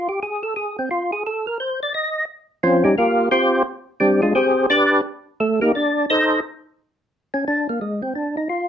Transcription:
0.09 0.20 G4 medium
0.23 0.42 G#4 medium
0.43 0.54 A4 loud
0.56 0.77 G#4 medium
0.79 0.89 C4 medium
0.91 1.11 F4 medium
1.12 1.23 G#4 medium
1.27 1.46 A4 medium
1.47 1.58 A#4 medium
1.60 1.80 C5 medium
1.83 1.93 D5 medium
1.94 2.25 D#5 loud
2.63 2.84 F3 medium
2.63 2.84 C4 medium
2.63 2.83 C#4 medium
2.63 2.84 F4 medium
2.84 2.96 G3 medium
2.84 2.96 C#4 medium
2.84 2.96 D#4 medium
2.84 2.95 G4 loud
2.98 3.29 A#3 medium
2.98 3.29 F4 medium
2.98 3.29 G4 medium
2.98 3.29 A#4 medium
3.31 3.63 C4 medium
3.31 3.63 F4 medium
3.31 3.63 G4 medium
3.31 3.63 C5 loud
4.00 4.21 G3 medium
4.00 4.21 C4 medium
4.00 4.21 D4 medium
4.00 4.21 G4 medium
4.22 4.34 G#3 medium
4.22 4.34 D4 medium
4.22 4.34 F4 medium
4.22 4.33 G#4 medium
4.35 4.66 C4 medium
4.35 4.66 G4 medium
4.35 4.66 G#4 medium
4.35 4.66 C5 medium
4.70 5.01 D4 medium
4.70 5.01 G4 loud
4.70 5.01 B4 medium
4.70 5.01 D5 loud
5.40 5.60 A3 medium
5.40 5.60 A4 medium
5.61 5.72 A#3 medium
5.61 5.72 D#4 medium
5.61 5.72 G4 medium
5.61 5.72 A#4 medium
5.75 6.06 D4 medium
5.75 6.05 D5 medium
6.10 6.40 D#4 medium
6.10 6.40 A4 medium
6.10 6.40 C5 medium
6.10 6.40 D#5 loud
7.34 7.45 C#4 medium
7.48 7.67 D4 loud
7.69 7.80 A#3 medium
7.81 8.02 G#3 medium
8.02 8.13 C4 medium
8.15 8.36 D4 medium
8.37 8.48 D#4 medium
8.49 8.69 F4 medium

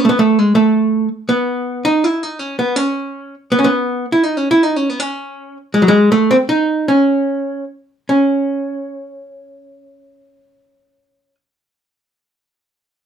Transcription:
0.05 0.09 A3 medium
0.09 0.18 B3 medium
0.19 0.39 A3 medium
0.39 0.55 G#3 medium
0.55 1.08 A3 medium
1.29 1.87 B3 medium
1.85 2.04 D#4 loud
2.04 2.23 E4 medium
2.23 2.39 D#4 loud
2.39 2.58 C#4 loud
2.59 2.76 B3 medium
2.76 3.34 C#4 loud
3.52 3.59 B3 medium
3.59 3.67 C#4 medium
3.64 4.05 B3 medium
4.12 4.23 E4 medium
4.23 4.37 D#4 medium
4.37 4.51 C#4 medium
4.51 4.63 E4 loud
4.63 4.76 D#4 loud
4.76 4.89 C#4 medium
4.89 5.00 B3 medium
5.00 5.57 C#4 loud
5.74 5.82 G#3 medium
5.82 5.89 F#3 medium
5.88 6.11 G#3 loud
6.12 6.32 A3 medium
6.31 6.36 C4 medium
6.49 6.88 D#4 medium
6.88 7.64 C#4 medium
8.09 11.35 C#4 medium

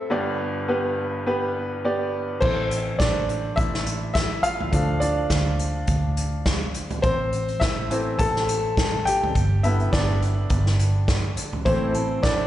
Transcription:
0.00 0.13 C4 medium
0.00 0.14 A4 medium
0.00 0.14 C5 medium
0.00 0.13 E5 medium
0.10 2.38 G1 medium
0.10 2.38 G2 medium
0.10 0.66 B3 medium
0.10 0.66 G4 medium
0.10 0.66 D5 medium
0.68 1.24 B3 medium
0.68 1.24 G4 medium
0.68 1.24 B4 medium
1.26 1.82 B3 medium
1.26 1.82 G4 medium
1.26 1.82 B4 medium
1.84 2.40 B3 medium
1.84 2.40 G4 medium
1.84 2.40 D5 medium
2.41 2.96 A1 medium
2.41 4.69 E3 medium
2.41 4.69 A3 soft
2.41 4.69 C4 medium
2.41 3.01 C5 medium
2.41 kick loud
2.41 crash medium
2.71 closed hi-hat medium
2.99 3.54 A1 medium
2.99 3.54 D4 medium
2.99 3.59 D5 medium
2.99 kick loud
2.99 snare loud
2.99 closed hi-hat medium
3.29 closed hi-hat medium
3.56 4.40 A1 loud
3.56 4.12 E4 medium
3.56 4.12 E5 medium
3.56 kick loud
3.56 closed hi-hat medium
3.74 snare soft
3.86 closed hi-hat medium
4.14 4.42 E4 medium
4.14 4.44 E5 medium
4.14 kick loud
4.14 snare loud
4.14 closed hi-hat medium
4.43 4.98 F4 medium
4.43 5.03 F5 medium
4.43 closed hi-hat medium
4.60 floor tom medium
4.72 5.27 D2 medium
4.72 5.12 F3 soft
4.72 5.13 A3 soft
4.72 5.01 D4 medium
4.72 kick loud
4.72 closed hi-hat medium
5.00 5.56 D4 medium
5.00 5.55 D5 medium
5.00 closed hi-hat medium
5.30 5.84 D2 medium
5.30 kick loud
5.30 snare loud
5.30 closed hi-hat medium
5.59 closed hi-hat medium
5.87 6.71 D2 medium
5.87 kick loud
5.87 closed hi-hat medium
6.17 closed hi-hat medium
6.46 kick loud
6.46 snare loud
6.46 closed hi-hat medium
6.74 closed hi-hat medium
6.90 closed hi-hat soft
6.90 floor tom medium
7.02 7.58 A1 medium
7.02 7.58 C4 medium
7.02 7.57 C5 medium
7.02 kick loud
7.02 closed hi-hat medium
7.32 closed hi-hat medium
7.48 closed hi-hat soft
7.60 8.15 A1 medium
7.60 8.15 E4 medium
7.60 8.20 E5 medium
7.60 kick medium
7.60 snare loud
7.60 closed hi-hat medium
7.90 8.73 E3 soft
7.90 8.73 A3 soft
7.90 8.74 C4 medium
7.90 closed hi-hat medium
8.19 9.02 A1 loud
8.19 9.03 A4 medium
8.19 9.08 A5 loud
8.19 kick medium
8.19 closed hi-hat medium
8.36 snare soft
8.49 closed hi-hat medium
8.77 kick loud
8.77 snare loud
8.77 closed hi-hat medium
9.05 9.60 G4 medium
9.05 9.59 G5 medium
9.05 closed hi-hat medium
9.23 floor tom medium
9.35 9.89 G1 medium
9.35 kick loud
9.35 closed hi-hat medium
9.63 11.62 D3 soft
9.63 11.62 G3 soft
9.63 11.62 B3 medium
9.63 9.91 E4 medium
9.63 9.93 E5 medium
9.63 closed hi-hat medium
9.80 closed hi-hat soft
9.93 10.46 G1 medium
9.93 11.05 D4 medium
9.93 11.04 D5 medium
9.93 kick loud
9.93 snare loud
9.93 closed hi-hat medium
10.22 closed hi-hat medium
10.50 11.33 G1 loud
10.50 kick loud
10.50 closed hi-hat medium
10.66 snare soft
10.79 closed hi-hat medium
11.08 kick loud
11.08 snare loud
11.08 closed hi-hat medium
11.37 closed hi-hat medium
11.53 floor tom medium
11.65 12.19 A1 medium
11.65 11.94 A2 medium
11.65 11.94 E3 medium
11.65 12.47 E3 medium
11.65 12.47 A3 soft
11.65 11.95 A3 medium
11.65 11.95 C4 medium
11.65 12.20 C4 medium
11.65 11.94 E4 medium
11.65 11.93 A4 medium
11.65 12.25 C5 medium
11.65 kick loud
11.65 closed hi-hat medium
11.94 12.21 A3 soft
11.94 12.22 C4 soft
11.94 12.23 E4 soft
11.94 12.23 A4 medium
11.94 closed hi-hat medium
12.22 12.47 A1 medium
12.22 12.47 A3 medium
12.22 12.47 C4 medium
12.22 12.47 D4 medium
12.22 12.47 E4 medium
12.22 12.47 A4 medium
12.22 12.47 D5 medium
12.22 kick loud
12.22 snare loud
12.22 closed hi-hat medium

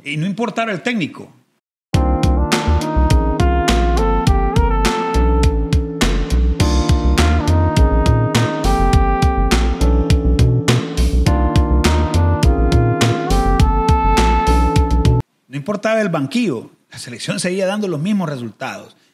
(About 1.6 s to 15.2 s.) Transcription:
1.94 2.15 C2 loud
1.94 3.08 D#3 medium
1.94 3.08 A#3 medium
1.94 2.39 C4 medium
1.94 3.09 D4 medium
1.94 3.09 F4 medium
1.94 kick loud
1.94 closed hi-hat medium
2.23 2.44 C2 loud
2.23 kick medium
2.23 closed hi-hat medium
2.38 2.83 D4 medium
2.52 snare loud
2.52 clap medium
2.52 closed hi-hat medium
2.67 2.78 D#2 medium
2.81 3.39 D#4 medium
2.81 closed hi-hat medium
2.96 3.06 C2 medium
3.10 3.31 A#1 medium
3.10 3.98 D#3 medium
3.10 3.97 C4 medium
3.10 3.98 C#4 soft
3.10 3.98 G#4 medium
3.10 kick loud
3.10 closed hi-hat medium
3.39 3.60 C2 medium
3.39 3.99 F4 loud
3.39 kick medium
3.39 closed hi-hat medium
3.68 4.00 A#1 loud
3.68 snare loud
3.68 clap medium
3.68 closed hi-hat medium
3.97 4.19 G1 medium
3.97 5.12 F3 medium
3.97 5.12 A#3 medium
3.97 5.12 C4 medium
3.97 4.26 A4 loud
3.97 5.13 A4 medium
3.97 closed hi-hat medium
4.27 4.48 G1 loud
4.27 4.58 G4 medium
4.27 kick loud
4.27 closed hi-hat loud
4.56 4.87 G1 loud
4.56 4.70 A#4 loud
4.56 kick medium
4.56 closed hi-hat medium
4.70 5.54 A4 loud
4.85 snare loud
4.85 clap medium
4.85 closed hi-hat medium
5.14 5.45 B1 loud
5.14 6.57 E3 medium
5.14 6.57 C#4 medium
5.14 6.57 D4 soft
5.14 6.58 A4 medium
5.14 closed hi-hat medium
5.43 5.64 A1 medium
5.43 kick medium
5.43 closed hi-hat medium
5.73 kick medium
5.73 closed hi-hat medium
6.01 6.23 F#1 loud
6.01 snare loud
6.01 clap medium
6.01 closed hi-hat medium
6.30 6.52 B1 loud
6.30 closed hi-hat medium
6.59 6.81 C2 loud
6.59 7.74 D#3 medium
6.59 7.74 A#3 medium
6.59 7.74 D4 medium
6.59 7.75 F4 loud
6.59 kick loud
6.59 closed hi-hat medium
6.59 crash medium
6.89 kick loud
6.89 closed hi-hat medium
7.04 7.14 C2 medium
7.18 7.39 D#2 loud
7.18 7.43 F4 medium
7.18 snare loud
7.18 clap medium
7.18 closed hi-hat medium
7.41 7.50 D4 medium
7.48 7.68 F2 medium
7.48 8.35 D#4 medium
7.48 closed hi-hat medium
7.76 7.87 A#1 loud
7.76 8.64 D#3 medium
7.76 8.64 C4 medium
7.76 8.64 C#4 medium
7.76 8.64 G#4 medium
7.76 kick loud
7.76 closed hi-hat medium
7.91 8.02 A#1 loud
8.06 8.26 A#2 loud
8.06 kick medium
8.06 closed hi-hat medium
8.35 8.45 A#2 loud
8.35 8.66 D#4 medium
8.35 snare loud
8.35 clap medium
8.35 closed hi-hat medium
8.64 8.74 G1 loud
8.64 9.78 F3 medium
8.64 9.78 A#3 medium
8.64 9.79 C4 medium
8.64 9.81 G4 medium
8.64 9.79 A4 medium
8.64 open hi-hat medium
8.79 8.89 F#1 medium
8.93 9.14 G1 loud
8.93 kick loud
8.93 closed hi-hat medium
9.22 kick medium
9.22 closed hi-hat medium
9.37 9.47 G1 medium
9.52 9.72 A#1 medium
9.52 snare loud
9.52 clap medium
9.52 closed hi-hat medium
9.80 10.01 B1 loud
9.80 11.23 E3 medium
9.80 11.23 C#4 medium
9.80 11.23 D4 medium
9.80 11.24 A4 medium
9.80 closed hi-hat medium
10.10 kick loud
10.10 closed hi-hat medium
10.25 10.35 B1 loud
10.39 10.59 B2 loud
10.39 kick medium
10.39 closed hi-hat medium
10.68 10.78 B2 loud
10.68 snare loud
10.68 clap medium
10.68 closed hi-hat medium
10.97 11.08 B1 medium
10.97 open hi-hat medium
11.13 11.23 B1 medium
11.26 11.47 C2 loud
11.26 12.40 D#3 medium
11.26 12.40 A#3 medium
11.26 12.41 D4 medium
11.26 12.41 F4 loud
11.26 kick loud
11.26 closed hi-hat loud
11.56 kick loud
11.56 closed hi-hat medium
11.70 11.80 C2 medium
11.85 12.05 D#2 medium
11.85 12.16 D#4 medium
11.85 snare loud
11.85 clap medium
11.85 closed hi-hat medium
12.14 12.35 F2 medium
12.14 12.45 D4 medium
12.14 closed hi-hat medium
12.43 12.53 A#1 loud
12.43 13.30 D#3 medium
12.43 13.29 C4 medium
12.43 13.31 C#4 medium
12.43 13.32 F4 medium
12.43 13.31 G#4 medium
12.43 kick loud
12.43 closed hi-hat loud
12.58 12.68 A#1 loud
12.72 12.93 A#2 loud
12.72 kick medium
12.72 closed hi-hat medium
13.01 13.12 A#2 loud
13.01 snare loud
13.01 clap medium
13.01 closed hi-hat medium
13.29 13.41 G1 loud
13.29 14.44 F3 medium
13.29 14.44 A#3 medium
13.29 14.44 C4 medium
13.29 13.61 G4 medium
13.29 14.45 A4 medium
13.29 open hi-hat medium
13.45 13.55 F#1 loud
13.60 13.80 G1 loud
13.60 15.21 A4 loud
13.60 kick loud
13.60 closed hi-hat medium
13.89 kick medium
13.89 closed hi-hat medium
14.04 14.14 G1 medium
14.18 14.38 A#1 loud
14.18 snare loud
14.18 clap medium
14.18 closed hi-hat medium
14.46 14.67 B1 loud
14.46 15.21 E3 medium
14.46 15.21 C#4 medium
14.46 15.21 D4 medium
14.46 15.21 A4 medium
14.46 open hi-hat medium
14.76 kick loud
14.76 closed hi-hat medium
14.91 15.01 B1 loud
14.91 closed hi-hat soft
15.05 15.21 B2 loud
15.05 kick medium
15.05 closed hi-hat medium

